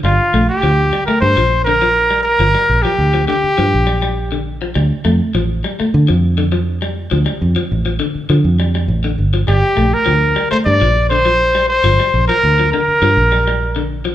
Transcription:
<<
  \new Staff \with { instrumentName = "Trumpet" } { \time 4/4 \key g \minor \tempo 4 = 102 f'8. g'4 bes'16 c''8. bes'4 bes'16~ | bes'8. g'8. g'2 r8 | r1 | r1 |
g'8. bes'4 c''16 d''8. c''4 c''16~ | c''8. bes'8. bes'2 r8 | }
  \new Staff \with { instrumentName = "Clean electric guitar" } { \clef bass \time 4/4 \key g \minor g8 a8 f8 g16 a8 f8 d16 f8 g8 | f16 g8 f8 f16 d8 f8 g16 g8 d8 f16 | g8 a8 f8 g16 a8 f8 d16 f8 g8 | f16 g8 f8 f16 d8 f8 g16 g8 d8 f16 |
g8 a8 f8 g16 a8 f8 d16 f8 g8 | f16 g8 f8 f16 d8 f8 g16 g8 d8 f16 | }
  \new Staff \with { instrumentName = "Fingered electric bass" } { \clef bass \time 4/4 \key g \minor g,,16 r16 bes,,16 r16 d,8 r8 g,16 bes,,4.~ bes,,16 | g,,16 r16 bes,,16 r16 d,8 r8 g,16 bes,,4.~ bes,,16 | d,16 r16 f,16 r16 a,,8 r8 d16 f,4.~ f,16 | d,16 r16 f,16 r16 a,,8 r8 d16 f,8. a,,8 g,,8 |
g,,16 r16 bes,,16 r16 d,8 r8 g,16 bes,,4.~ bes,,16 | g,,16 r16 bes,,16 r16 d,8 r8 g,16 bes,,4.~ bes,,16 | }
>>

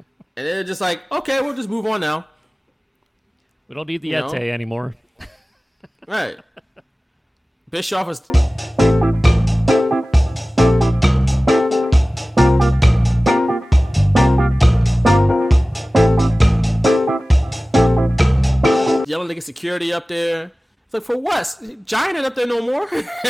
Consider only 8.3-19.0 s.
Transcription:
<<
  \new Staff \with { instrumentName = "Upright piano" } { \time 4/4 \key a \phrygian \tempo 4 = 67 r8 <c' g' a'>16 r8. <c' g' a'>16 r8. <c' g' a'>16 r8. <c' g' a'>16 <c' g' a'>16 | r8 <c' f' bes'>16 r8. <c' f' bes'>16 r8. <c' f' bes'>16 r8. <c' f' bes'>16 <c' f' bes'>16 | r8 <c' g' a'>16 r8. <c' g' a'>16 r8. <c' g' a'>16 r8. <c' g' a'>16 <c' g' a'>16 | }
  \new Staff \with { instrumentName = "Clean electric guitar" } { \time 4/4 \key a \phrygian r8 <c' e' g'>16 <c' e' g'>16 r8 <c' e' g'>16 <c' e' g'>16 r8 <c' e' g'>16 <c' e' g'>16 r8 <c' e' g'>16 r16 | r8 <bes f' g'>16 <bes f' g'>16 r8 <bes f' g'>16 <bes f' g'>16 r8 <bes f' g'>16 <bes f' g'>16 r8 <bes f' g'>16 r16 | r8 <c' e' g'>16 <c' e' g'>16 r8 <c' e' g'>16 <c' e' g'>16 r8 <c' e' g'>16 <c' e' g'>16 r8 <c' e' g'>16 <c' e' g'>16 | }
  \new Staff \with { instrumentName = "Fingered electric bass" } { \clef bass \time 4/4 \key a \phrygian r8 a,,8 a,,8 r4 bes,,8 c,8 r8 | r8 c,8 bes,,8 r8. g,,16 c,8 bes,,8 g,,16 r16 | r8 a,,8 a,,8 r4 bes,,8 c,8 r8 | }
  \new DrumStaff \with { instrumentName = "Drums" } \drummode { \time 4/4 <hh bd>16 hh16 hh8 <hh bd ss>16 hh16 hh8 <hh bd>16 hh16 hh16 hh16 <hh bd ss>16 hh16 hh16 hh16 | <hh bd>16 hh16 hh16 hh16 <hh bd ss>16 hh16 hh8 <hh bd>16 hh16 hh8 <hh bd ss>16 hh16 hh8 | <hh bd>16 hh16 hh16 hh16 <hh bd ss>16 hh16 hh8 <hh bd>16 hh16 hh8 <hh bd ss>16 hh16 <hho ss>16 hh16 | }
>>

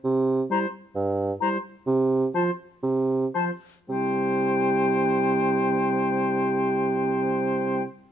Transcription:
<<
  \new Staff \with { instrumentName = "Flute" } { \time 4/4 \key c \major \tempo 4 = 114 r4 bes''4 r4 bes''4 | r4 a''4 r4 a''4 | g''1~ | g''1 | }
  \new Staff \with { instrumentName = "Oboe" } { \time 4/4 \key c \major r4 c''4 r4 c''4 | r4 c''4 r4 c''4 | c''1~ | c''1 | }
  \new Staff \with { instrumentName = "Clarinet" } { \time 4/4 \key c \major r4 e'4 r4 e'4 | r4 f'4 r4 f'4 | e'1~ | e'1 | }
  \new Staff \with { instrumentName = "French horn" } { \clef bass \time 4/4 \key c \major r4 g4 r4 g4 | r4 f4 r4 f4 | g1~ | g1 | }
  \new Staff \with { instrumentName = "Bassoon" } { \clef bass \time 4/4 \key c \major c4 r4 g,4 r4 | c4 r4 c4 r4 | c1~ | c1 | }
>>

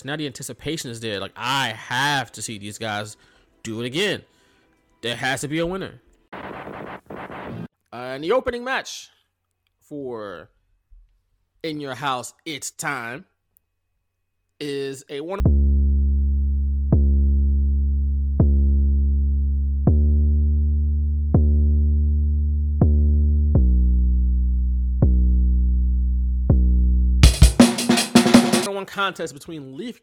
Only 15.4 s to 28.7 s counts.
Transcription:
<<
  \new Staff \with { instrumentName = "808-style bass" } { \clef bass \time 4/4 \key b \dorian \tempo 4 = 163 cis,1 | cis,1 | cis,1 | d,1 |
d,1 | d,2 b,,2~ | b,,2 b,,2~ | b,,2 b,,2 |
r1 | }
  \new DrumStaff \with { instrumentName = "Drums" } \drummode { \time 4/4 r4 r4 r4 r4 | r4 r4 r4 r4 | r4 r4 r4 r4 | r4 r4 r4 r4 |
r4 r4 r4 r4 | r4 r4 r4 r4 | r4 r4 r4 r4 | r4 r4 r4 r4 |
<hh bd>16 hh16 <hh bd>8 <hh sn>8 hh16 sn16 hh8 <hh sn>16 sn16 <hh sn>16 sn16 <hh sn>16 hh16 | }
>>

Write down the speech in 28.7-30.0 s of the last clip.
on one contest between Leif